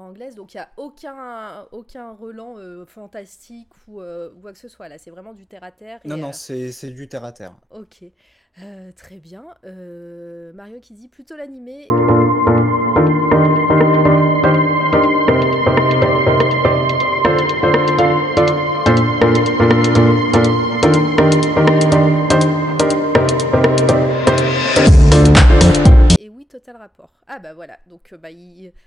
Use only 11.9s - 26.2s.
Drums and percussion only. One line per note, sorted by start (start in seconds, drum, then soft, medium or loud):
11.98 closed hi-hat medium
12.08 closed hi-hat medium
12.47 closed hi-hat medium
12.58 closed hi-hat soft
12.96 closed hi-hat medium
13.07 closed hi-hat soft
13.31 cross-stick medium
13.45 closed hi-hat medium
13.56 closed hi-hat soft
13.81 cross-stick medium
13.94 closed hi-hat medium
14.05 closed hi-hat soft
14.44 closed hi-hat medium
14.54 closed hi-hat soft
14.93 closed hi-hat medium
15.03 closed hi-hat soft
15.28 cross-stick medium
15.42 closed hi-hat medium
15.53 closed hi-hat soft
15.77 cross-stick medium
15.91 closed hi-hat medium
16.02 closed hi-hat soft
16.40 cross-stick medium
16.40 closed hi-hat medium
16.51 closed hi-hat soft
16.89 closed hi-hat medium
17.00 closed hi-hat soft
17.25 cross-stick medium
17.39 closed hi-hat medium
17.49 closed hi-hat soft
17.74 cross-stick medium
17.88 closed hi-hat medium
17.99 closed hi-hat soft
18.37 closed hi-hat medium
18.48 closed hi-hat soft
18.86 closed hi-hat medium
18.97 closed hi-hat soft
19.21 cross-stick medium
19.35 closed hi-hat medium
19.46 closed hi-hat soft
19.71 cross-stick medium
19.84 closed hi-hat medium
19.95 closed hi-hat soft
20.34 closed hi-hat medium
20.44 closed hi-hat soft
20.83 closed hi-hat medium
20.94 closed hi-hat medium
21.18 cross-stick medium
21.32 closed hi-hat medium
21.43 closed hi-hat medium
21.67 cross-stick medium
21.81 closed hi-hat medium
21.92 closed hi-hat soft
22.30 closed hi-hat medium
22.41 closed hi-hat medium
22.80 closed hi-hat medium
22.90 closed hi-hat medium
23.15 cross-stick medium
23.29 closed hi-hat medium
23.40 closed hi-hat medium
23.64 cross-stick medium
23.78 closed hi-hat medium
23.89 closed hi-hat medium
24.27 cross-stick medium
24.27 closed hi-hat medium
24.38 closed hi-hat medium
24.76 closed hi-hat medium
24.87 kick loud
24.87 closed hi-hat medium
24.87 crash loud
25.12 cross-stick medium
25.12 open hi-hat loud
25.25 closed hi-hat medium
25.36 kick loud
25.36 clap loud
25.36 closed hi-hat medium
25.61 cross-stick medium
25.61 open hi-hat loud
25.75 closed hi-hat medium
25.85 kick loud
25.85 closed hi-hat medium
26.10 open hi-hat loud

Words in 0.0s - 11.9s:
anglaise. Donc il y a aucun, aucun relan euh, fantastique ou, ou quoi que ce soit. Là, c'est vraiment du terre à terre. Non et, non, c'est c'est du terre à terre. Ok, Euh, très bien. Euh, Mario qui dit plutôt l'animé